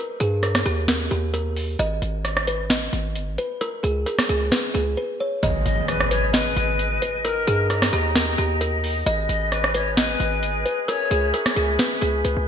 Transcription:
0.00 0.18 A#4 loud
0.20 0.64 G2 loud
0.20 0.41 G#4 medium
0.20 closed hi-hat medium
0.43 0.63 A#4 medium
0.43 cross-stick medium
0.43 closed hi-hat medium
0.55 cross-stick loud
0.55 snare medium
0.66 1.09 D#2 loud
0.66 0.86 G4 medium
0.66 closed hi-hat medium
0.88 1.09 A#4 medium
0.88 snare loud
0.88 closed hi-hat medium
1.11 1.77 D#2 loud
1.11 1.31 G4 medium
1.11 closed hi-hat medium
1.34 1.54 A#4 medium
1.34 closed hi-hat medium
1.57 open hi-hat medium
1.79 2.01 G#1 loud
1.79 2.44 D#5 loud
1.79 closed hi-hat medium
2.02 2.89 G#1 loud
2.02 closed hi-hat medium
2.25 cross-stick medium
2.25 closed hi-hat medium
2.37 cross-stick loud
2.47 2.68 B4 medium
2.47 closed hi-hat medium
2.70 3.34 D#5 medium
2.70 snare loud
2.70 closed hi-hat medium
2.93 3.17 G#1 loud
2.93 closed hi-hat medium
3.16 3.29 G1 loud
3.16 closed hi-hat medium
3.28 3.38 G#1 loud
3.38 3.59 B4 medium
3.38 closed hi-hat medium
3.61 3.82 A#4 loud
3.61 closed hi-hat medium
3.83 4.06 C#2 loud
3.83 4.04 G#4 medium
3.83 closed hi-hat medium
4.06 4.27 A#4 medium
4.06 closed hi-hat medium
4.19 cross-stick loud
4.19 snare medium
4.29 4.51 C#2 loud
4.29 4.50 G#4 medium
4.29 closed hi-hat medium
4.52 4.72 B4 medium
4.52 snare loud
4.52 closed hi-hat medium
4.74 4.96 C#2 loud
4.74 4.95 G#4 medium
4.74 closed hi-hat medium
4.97 5.18 B4 medium
5.20 5.41 C#5 medium
5.43 5.65 G#1 loud
5.43 7.23 G#4 medium
5.43 7.23 B4 medium
5.43 10.84 D#5 medium
5.43 6.07 D#5 loud
5.43 closed hi-hat medium
5.43 impact medium
5.66 6.53 G#1 loud
5.66 5.87 D#5 medium
5.66 closed hi-hat medium
5.88 6.10 B4 medium
5.88 cross-stick medium
5.88 closed hi-hat medium
6.00 cross-stick loud
6.11 6.32 B4 medium
6.11 6.33 C#5 medium
6.11 closed hi-hat medium
6.33 7.21 B4 loud
6.33 6.98 D#5 medium
6.33 snare loud
6.33 closed hi-hat medium
6.57 7.00 G#1 loud
6.57 closed hi-hat medium
6.79 closed hi-hat medium
7.02 7.22 B4 medium
7.02 closed hi-hat medium
7.24 9.05 D#4 medium
7.24 7.45 A#4 loud
7.24 7.67 A#4 loud
7.24 9.05 G5 medium
7.24 9.05 A#5 medium
7.24 closed hi-hat medium
7.47 7.91 G2 loud
7.47 7.68 G#4 medium
7.47 closed hi-hat medium
7.70 7.91 A#4 medium
7.70 cross-stick medium
7.70 closed hi-hat medium
7.82 cross-stick loud
7.82 snare medium
7.93 8.36 D#2 loud
7.93 8.13 G4 medium
7.93 closed hi-hat medium
8.15 8.36 A#4 medium
8.15 snare loud
8.15 closed hi-hat medium
8.38 9.04 D#2 loud
8.38 8.59 G4 medium
8.38 closed hi-hat medium
8.61 8.81 A#4 medium
8.61 closed hi-hat medium
8.84 open hi-hat medium
9.06 9.28 G#1 loud
9.06 12.47 G#4 medium
9.06 10.86 B4 medium
9.06 9.71 D#5 loud
9.06 closed hi-hat medium
9.29 10.16 G#1 loud
9.29 9.51 D#5 medium
9.29 closed hi-hat medium
9.52 9.73 B4 medium
9.52 cross-stick medium
9.52 closed hi-hat loud
9.64 cross-stick loud
9.74 9.95 B4 medium
9.74 9.96 C#5 medium
9.74 closed hi-hat medium
9.97 10.84 B4 loud
9.97 10.61 D#5 medium
9.97 snare loud
9.97 closed hi-hat medium
10.20 10.44 G#1 loud
10.20 closed hi-hat medium
10.43 10.56 G1 loud
10.43 closed hi-hat medium
10.55 10.65 G#1 loud
10.66 10.86 B4 medium
10.66 closed hi-hat medium
10.88 12.47 C#4 medium
10.88 11.09 A#4 loud
10.88 12.47 B4 medium
10.88 11.31 C#5 loud
10.88 12.47 E5 medium
10.88 closed hi-hat medium
11.11 11.33 C#2 loud
11.11 11.31 G#4 medium
11.11 closed hi-hat medium
11.34 11.54 A#4 medium
11.34 closed hi-hat medium
11.46 cross-stick loud
11.46 snare medium
11.56 11.78 C#2 loud
11.56 11.77 G#4 medium
11.56 closed hi-hat medium
11.79 12.00 B4 loud
11.79 snare loud
11.79 closed hi-hat medium
12.01 12.24 C#2 loud
12.01 12.22 G#4 medium
12.01 closed hi-hat medium
12.25 12.36 C#2 loud
12.25 12.45 B4 medium
12.25 closed hi-hat medium
12.37 12.47 C#2 loud

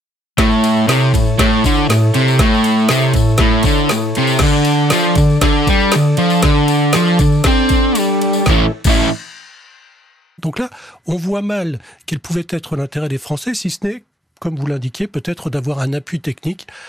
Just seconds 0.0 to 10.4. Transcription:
0.38 0.87 A2 loud
0.38 4.38 E4 medium
0.38 4.39 C#5 medium
0.38 kick loud
0.38 snare loud
0.38 ride loud
0.42 4.39 A4 medium
0.51 tambourine soft
0.64 ride medium
0.64 tambourine medium
0.77 tambourine soft
0.88 1.12 C3 loud
0.88 snare loud
0.88 ride loud
0.88 tambourine medium
1.02 tambourine soft
1.14 1.34 A2 medium
1.14 kick medium
1.14 ride medium
1.14 tambourine medium
1.26 tambourine soft
1.39 1.63 A2 loud
1.39 kick loud
1.39 snare loud
1.39 ride loud
1.64 1.89 D3 loud
1.64 kick medium
1.64 ride medium
1.64 tambourine medium
1.77 tambourine soft
1.89 2.09 A2 medium
1.89 snare loud
1.89 ride loud
1.89 tambourine medium
2.14 2.39 C3 loud
2.14 ride medium
2.14 tambourine soft
2.28 tambourine medium
2.39 2.90 A2 loud
2.39 kick loud
2.39 snare loud
2.39 ride loud
2.54 tambourine soft
2.64 ride medium
2.64 tambourine medium
2.79 tambourine soft
2.89 3.14 C3 loud
2.89 snare loud
2.89 ride loud
2.89 tambourine loud
3.14 3.35 A2 medium
3.14 kick medium
3.14 ride medium
3.14 tambourine medium
3.29 tambourine soft
3.38 3.65 A2 loud
3.38 kick loud
3.38 snare loud
3.38 ride medium
3.63 3.90 D3 medium
3.63 kick medium
3.63 ride medium
3.63 tambourine medium
3.78 tambourine soft
3.89 4.11 A2 medium
3.89 snare loud
3.89 ride medium
3.89 tambourine loud
4.15 4.41 C3 loud
4.15 ride medium
4.15 tambourine soft
4.27 tambourine medium
4.39 4.91 D3 loud
4.39 8.43 D4 medium
4.39 8.44 A4 medium
4.39 kick loud
4.39 snare loud
4.39 crash loud
4.43 8.44 D5 medium
4.52 tambourine soft
4.64 ride medium
4.64 tambourine medium
4.80 tambourine soft
4.90 5.16 F3 loud
4.90 snare loud
4.90 ride loud
4.90 tambourine loud
5.04 tambourine soft
5.15 5.38 D3 medium
5.15 kick medium
5.15 ride medium
5.15 tambourine medium
5.30 tambourine soft
5.41 5.67 D3 loud
5.41 kick loud
5.41 snare loud
5.41 ride loud
5.67 5.93 G3 loud
5.67 kick medium
5.67 ride medium
5.67 tambourine medium
5.80 tambourine soft
5.92 6.15 D3 medium
5.92 snare loud
5.92 ride loud
5.92 tambourine medium
6.17 6.43 F3 loud
6.17 ride medium
6.17 tambourine soft
6.30 tambourine medium
6.42 6.94 D3 loud
6.42 kick loud
6.42 snare loud
6.42 ride loud
6.68 ride medium
6.68 tambourine medium
6.81 tambourine soft
6.93 7.20 F3 loud
6.93 snare loud
6.93 ride loud
6.93 tambourine loud
7.08 tambourine soft
7.19 7.41 D3 medium
7.19 kick medium
7.19 ride medium
7.19 tambourine medium
7.32 tambourine soft
7.44 7.98 C4 loud
7.44 kick loud
7.44 snare loud
7.44 ride loud
7.44 tambourine soft
7.69 kick medium
7.69 ride medium
7.69 tambourine medium
7.95 8.47 G3 loud
7.95 ride medium
7.95 tambourine loud
8.21 ride medium
8.21 tambourine soft
8.33 tambourine medium
8.46 8.64 A2 medium
8.46 8.64 E3 loud
8.46 8.72 E4 medium
8.46 8.72 A4 medium
8.46 8.72 C#5 medium
8.46 kick loud
8.46 snare medium
8.46 tambourine medium
8.50 8.64 A3 medium
8.50 8.64 C#4 loud
8.50 8.64 E4 medium
8.84 9.06 A2 loud
8.84 9.07 E3 loud
8.84 9.07 A3 medium
8.84 kick loud
8.84 crash loud
8.84 tambourine medium
8.89 9.08 C#4 loud
8.89 9.08 E4 loud

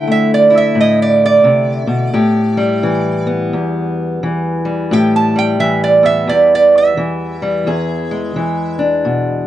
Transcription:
0.00 2.14 D3 medium
0.00 0.50 E4 medium
0.07 2.17 A3 medium
0.12 0.32 E5 medium
0.34 0.55 D5 medium
0.50 2.14 E4 medium
0.58 0.78 E5 medium
0.75 1.44 A2 medium
0.81 1.01 D#5 medium
1.02 1.23 D5 medium
1.26 3.27 D5 medium
1.44 1.87 C3 medium
1.87 2.13 B2 medium
2.13 3.52 A2 medium
2.13 4.87 G4 medium
2.57 4.64 G3 medium
2.83 4.23 E3 medium
3.27 6.03 B3 medium
3.53 4.91 E2 medium
4.23 5.59 E3 medium
4.65 5.34 G3 medium
4.91 6.29 A2 medium
4.91 7.65 G4 medium
4.91 5.14 G5 medium
5.16 5.37 A5 medium
5.36 7.41 G3 medium
5.36 5.60 G5 medium
5.60 6.97 E3 medium
5.60 5.82 E5 medium
5.84 6.06 D5 medium
6.03 8.78 B3 medium
6.03 6.28 E5 medium
6.27 7.66 E2 medium
6.27 6.51 D5 medium
6.55 6.76 D5 medium
6.78 8.80 E5 medium
6.97 8.35 E3 medium
7.42 7.68 G3 medium
7.67 9.47 E2 medium
7.67 9.47 G#4 medium
8.11 9.47 G#3 medium
8.36 9.47 E3 medium
8.79 9.47 D4 medium
9.05 9.47 B2 medium

